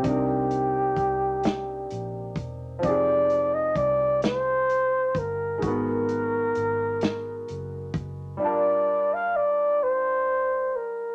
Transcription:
<<
  \new Staff \with { instrumentName = "Flugelhorn" } { \time 6/8 \key g \phrygian \tempo 4. = 43 g'2~ g'8 r8 | d''8. ees''16 d''8 c''4 bes'8 | bes'2~ bes'8 r8 | d''8. f''16 d''8 c''4 bes'8 | }
  \new Staff \with { instrumentName = "Grand piano" } { \time 6/8 \key g \phrygian <c c' d' ees' bes'>2. | <f c' ees' g' aes'>2. | <aes ces' ees' ges' bes'>2. | <g d' f' bes' a''>2. | }
  \new Staff \with { instrumentName = "Fingered electric bass" } { \clef bass \time 6/8 \key g \phrygian c,4 c,4 bes,,8 e,,8 | f,,4 c,4. g,,8 | aes,,4 aes,,4 ges,,8 ges,,8 | r2. | }
  \new DrumStaff \with { instrumentName = "Drums" } \drummode { \time 6/8 <hh bd>8 hh8 <hh bd>8 <hh sn>8 hh8 <hh bd>8 | <hh bd>8 hh8 <hh bd>8 <hh sn>8 hh8 <hh bd>8 | <hh bd>8 hh8 hh8 <hh sn>8 hh8 <hh bd>8 | r4. r4. | }
>>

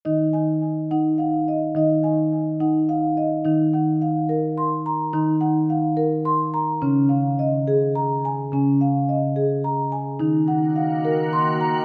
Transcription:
<<
  \new Staff \with { instrumentName = "Marimba" } { \time 6/8 \key ees \dorian \tempo 4. = 71 << { ees''8 aes''4 ges''8 f''8 ees''8 | ees''8 aes''4 ges''8 f''8 ees''8~ | ees''8 ges''8 f''4 c'''8 bes''8~ | bes''8 ges''8 f''4 c'''8 bes''8~ |
bes''8 f''8 ees''4 bes''8 aes''8~ | aes''8 f''8 ees''4 bes''8 aes''8~ | aes''8 ges''8 f''4 c'''8 bes''8 | } \\ { ees'4 r8 ees'4 r8 | ees'4 r8 ees'4 r8 | ees'4 r8 bes'4 r8 | ees'4 r8 bes'4 r8 |
des'4 r8 aes'4 r8 | des'4 r8 aes'4 r8 | ees'4 r8 bes'4 r8 | } >> }
  \new Staff \with { instrumentName = "Marimba" } { \clef bass \time 6/8 \key ees \dorian ees2. | ees2. | ees2. | ees2. |
des2. | des2. | ees2. | }
  \new Staff \with { instrumentName = "Ambient pad" } { \time 6/8 \key ees \dorian r2. | r2. | r2. | r2. |
r2. | r2. | <ees bes ges'>2. | }
>>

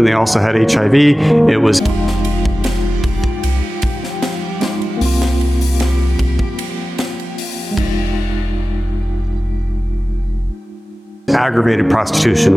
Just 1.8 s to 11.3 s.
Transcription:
<<
  \new Staff \with { instrumentName = "Tine electric piano" } { \time 4/4 \key f \minor \tempo 4 = 76 <aes ees' f'>2.~ <aes ees' f'>8 <aes ees' f'>8 | <bes c' f'>2.~ <bes c' f'>8 <aes ees' f'>8~ | <aes ees' f'>1 | }
  \new Staff \with { instrumentName = "Synth texture" } { \time 4/4 \key f \minor <g g'>1~ | <g g'>1 | r1 | }
  \new Staff \with { instrumentName = "String machine" } { \time 4/4 \key f \minor <f f'>1~ | <f f'>2.~ <f f'>8 r8 | r1 | }
  \new Staff \with { instrumentName = "Analog synth bass" } { \clef bass \time 4/4 \key f \minor f,,4. f,,8 c,8 r4. | c,4. c,8 r4. f,,8~ | f,,2. r4 | }
  \new DrumStaff \with { instrumentName = "Drums" } \drummode { \time 4/4 <bd cymr>16 sn16 cymr16 bd16 <cymr sn>8 <bd cymr>16 bd16 cymr8 <bd cymr>16 sn16 <cymr sn>8 <cymr sn>16 cymr16 | hho16 <cymr sn>16 cymr16 hho16 <cymr sn>8 <bd cymr>16 bd16 cymr8 <cymr sn>16 cymr16 hho8 <cymc bd>8 | r4 r4 r4 r4 | }
>>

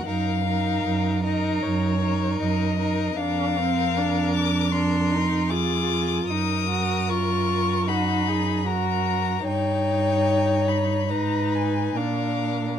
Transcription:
<<
  \new Staff \with { instrumentName = "Violin" } { \time 4/4 \key ees \minor \tempo 4 = 76 f''4. ees''8 des''4 ees''4 | f''4. d'''8 c'''4 d'''4 | ees'''4 des'''4 ces'''4 bes''4 | g''4. ces'''8 bes''8 aes''8 f''4 | }
  \new Staff \with { instrumentName = "Violin" } { \time 4/4 \key ees \minor bes'8 bes'4 bes'4 bes'4 bes'8 | bes'2. aes'4 | bes'2 ges'8 aes'8 bes'4 | des''2 ces''4 bes'4 | }
  \new Staff \with { instrumentName = "Viola" } { \time 4/4 \key ees \minor ees'8 ees'4 ees'4 ees'4 ees'8 | d'8 c'8 d'4 d'8 ees'8 f'4 | ees'8 ges'8 f'4 ees'4 ges'4 | ees'2 ees'4 d'4 | }
  \new Staff \with { instrumentName = "Cello" } { \clef bass \time 4/4 \key ees \minor ges,4 ges,4 ges,4 ges,4 | f,1 | ges,1 | g,2 aes,4 bes,4 | }
>>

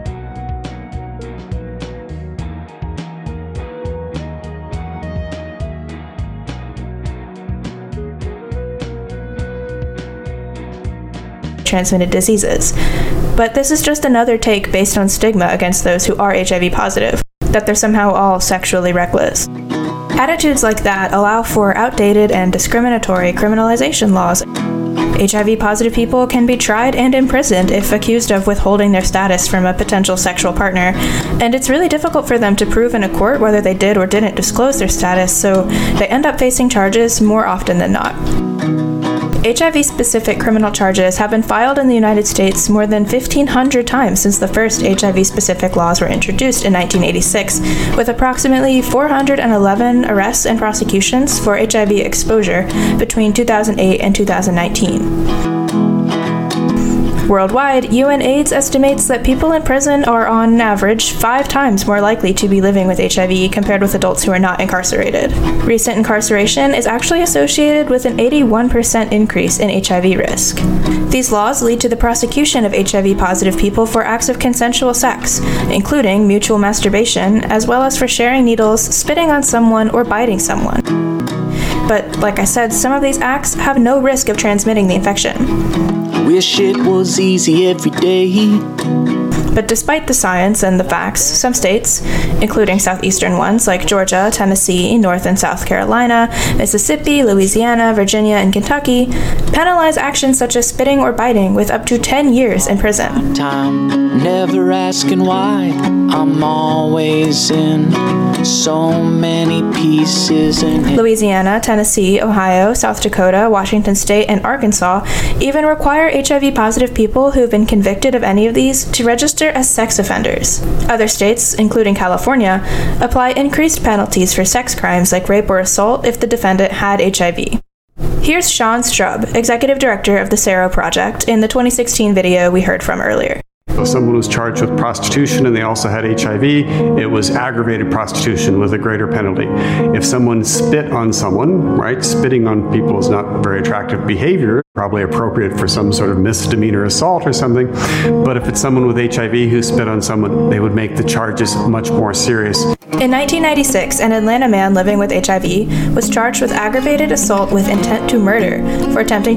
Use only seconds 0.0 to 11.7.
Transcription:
<<
  \new Staff \with { instrumentName = "Soft synth lead" } { \time 4/4 \key b \major \tempo 4 = 103 fis''4 fis''4 ais'8 b'4 r8 | r4. ais'8 b'4 dis''4 | fis''8 dis''4 e''4 r4. | r4. gis'8 gis'16 ais'16 b'8 ais'8 b'8~ |
b'2. r4 | }
  \new Staff \with { instrumentName = "Analog synth pad" } { \time 4/4 \key b \major <dis fis b>1 | <fis fis' gis' ais''>1~ | <fis fis' gis' ais''>2.~ <fis fis' gis' ais''>8 <fis b>8~ | <fis b>1~ |
<fis b>1 | }
  \new Staff \with { instrumentName = "Clean electric guitar" } { \time 4/4 \key b \major <b, fis ais dis'>8 <fis ais dis'>8 <b, fis ais dis'>8 <fis ais dis'>8 <b, fis ais dis'>8 <fis ais dis'>8 <b, fis ais dis'>8 <fis ais dis'>8 | <e ais dis' gis'>8 <ais dis' gis'>8 <e ais dis' gis'>8 <ais dis' gis'>8 <e ais dis' gis'>8 <ais dis' gis'>8 <e ais dis' gis'>8 <ais dis' gis'>8 | <e ais dis' gis'>8 <ais dis' gis'>8 <e ais dis' gis'>8 <ais dis' gis'>8 <e ais dis' gis'>8 <ais dis' gis'>8 <e ais dis' gis'>8 <fis ais dis'>8 | <b, fis ais dis'>8 <fis ais dis'>8 <b, fis ais dis'>8 <fis ais dis'>8 <b, fis ais dis'>8 <fis ais dis'>8 <b, fis ais dis'>8 <fis ais dis'>8 |
<b, fis ais dis'>8 <fis ais dis'>8 <b, fis ais dis'>8 <fis ais dis'>8 <b, fis ais dis'>8 <fis ais dis'>8 <b, fis ais dis'>8 <fis ais dis'>8 | }
  \new Staff \with { instrumentName = "Fingered electric bass" } { \clef bass \time 4/4 \key b \major b,,8 b,,4 b,,4 ais,,4 dis,8 | e,8 r16 e,16 e8 e,8. r16 e,8 dis,8 dis,8 | e,8 e,4 dis,4 gis,,8 b,,8 b,,8~ | b,,8 r16 b,,16 b,8 dis,8. r16 b,,8 b,,8 ais,,8 |
b,,8 b,,4 b,,4 ais,,4 dis,8 | }
  \new DrumStaff \with { instrumentName = "Drums" } \drummode { \time 4/4 <hh bd>8 hh16 bd16 <hh sn>8 <hh bd>8 hh16 sn16 <hh bd>8 <hh sn>8 hho8 | <hh bd>8 hh16 bd16 <hh sn>8 <hh bd>8 <hh bd>8 <hh bd>8 <hh sn>8 hh8 | <hh bd>8 hh16 bd16 <hh sn>8 <hh bd>8 hh8 <hh bd>8 <hh sn>8 hh8 | <hh bd>8 hh16 bd16 <hh sn>8 <hh bd>8 <hh bd>8 <hh bd>8 <hh sn>8 hh8 |
<hh bd>8 hh16 bd16 <hh sn>8 <hh bd>8 hh16 sn16 <hh bd>8 <hh sn>8 <hho sn>16 sn16 | }
>>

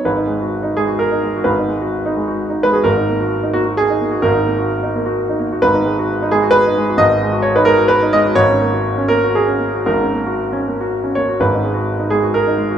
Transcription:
\new Staff \with { instrumentName = "Grand piano" } { \time 3/4 \key gis \minor \tempo 4 = 129 << { b'4. gis'8 ais'4 | b'2 r8 b'16 gis'16 | ais'4. fis'8 gis'4 | ais'2 r4 |
b'4. gis'8 b'4 | dis''4 cis''16 b'16 ais'8 b'8 dis''8 | cis''4. ais'8 gis'4 | ais'2 r8 cis''8 |
b'4. gis'8 ais'4 | } \\ { <gis,, gis,>16 dis'16 gis16 fis'8 dis'16 gis16 fis'8 dis'16 gis16 fis'16 | <gis,, gis,>16 dis'16 gis16 fis'8 dis'16 gis16 fis'8 dis'16 gis16 fis'16 | <gis,, gis,>16 dis'16 ais16 fis'8 dis'16 ais16 fis'8 dis'16 ais16 fis'16 | <gis,, gis,>16 dis'16 ais16 fis'8 dis'16 ais16 fis'8 dis'16 ais16 fis'16 |
<gis,, gis,>16 dis'16 gis16 fis'8 dis'16 gis16 fis'8 dis'16 gis16 fis'16 | <gis,, gis,>16 dis'16 gis16 fis'8 dis'16 gis16 fis'8 dis'16 gis16 fis'16 | <gis,, gis,>16 cis'16 ais16 fis'8 cis'16 ais16 fis'8 cis'16 ais16 fis'16 | <gis,, gis,>16 cis'16 ais16 fis'8 cis'16 ais16 fis'8 cis'16 ais16 fis'16 |
<gis,, gis,>16 dis'16 gis16 fis'8 dis'16 gis16 fis'8 dis'16 gis16 fis'16 | } >> }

